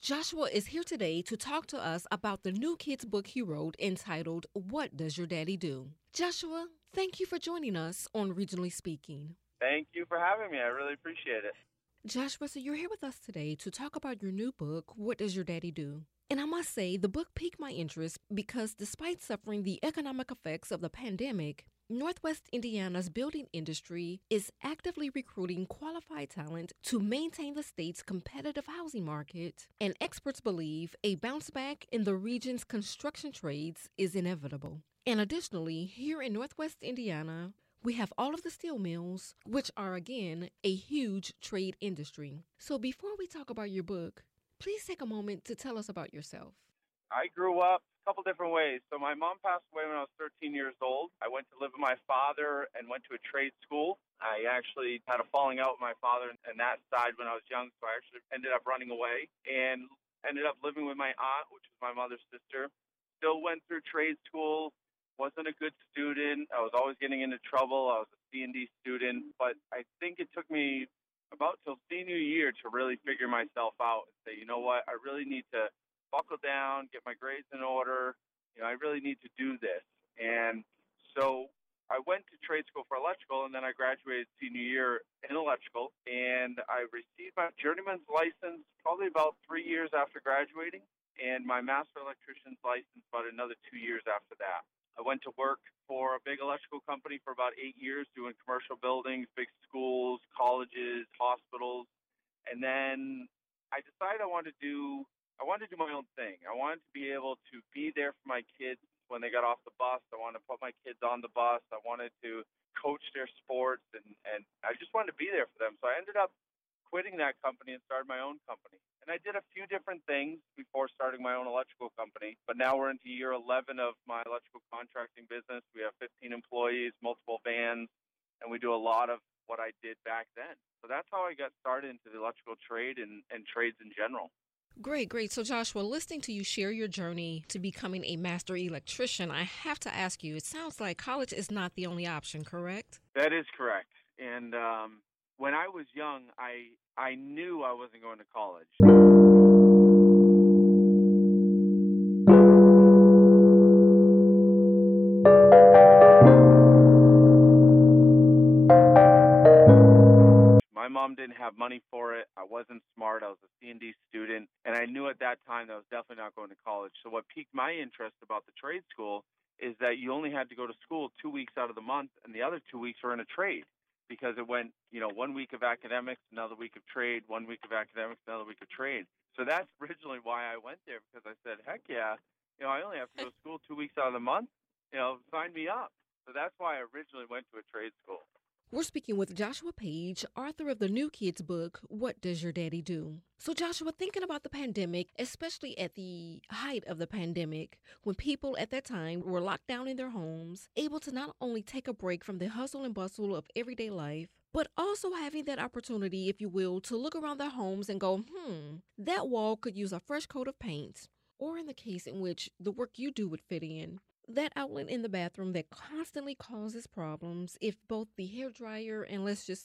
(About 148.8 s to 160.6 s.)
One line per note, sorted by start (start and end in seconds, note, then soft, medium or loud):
148.83 152.25 G3 medium
148.83 152.26 D4 medium
148.83 152.26 F4 medium
148.89 152.27 A#4 medium
152.28 156.18 G3 medium
152.28 156.19 F4 medium
152.28 155.22 G#4 medium
152.33 155.23 B4 medium
155.25 155.51 G#4 medium
155.25 155.51 D5 medium
155.52 155.74 B4 medium
155.52 155.73 F5 medium
155.74 156.00 D5 medium
155.74 156.00 G5 medium
156.01 156.48 G#4 medium
156.01 156.48 D5 medium
156.21 159.63 C3 medium
156.21 159.64 A#3 medium
156.21 159.64 D#4 medium
156.27 158.67 C5 medium
158.70 158.95 C5 medium
158.70 158.95 F5 medium
158.96 159.43 D5 medium
158.96 159.43 G5 medium
159.45 159.92 A#4 medium
159.45 159.92 D#5 medium
159.67 160.60 A2 medium
159.67 160.60 G#3 medium
159.67 160.60 C#4 medium
159.67 160.60 B4 medium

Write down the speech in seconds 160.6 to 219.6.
My mom didn't have money for it. I wasn't smart. I was a C&D student, and I knew at that time that I was definitely not going to college. So what piqued my interest about the trade school is that you only had to go to school 2 weeks out of the month and the other 2 weeks were in a trade because it went, you know, one week of academics, another week of trade, one week of academics, another week of trade. So that's originally why I went there because I said, heck yeah, you know, I only have to go to school 2 weeks out of the month. You know, sign me up. So that's why I originally went to a trade school. We're speaking with Joshua Page, author of the new kids book, What Does Your Daddy Do? So, Joshua, thinking about the pandemic, especially at the height of the pandemic, when people at that time were locked down in their homes, able to not only take a break from the hustle and bustle of everyday life, but also having that opportunity, if you will, to look around their homes and go, hmm, that wall could use a fresh coat of paint. Or in the case in which the work you do would fit in, that outlet in the bathroom that constantly causes problems if both the hair dryer and let's just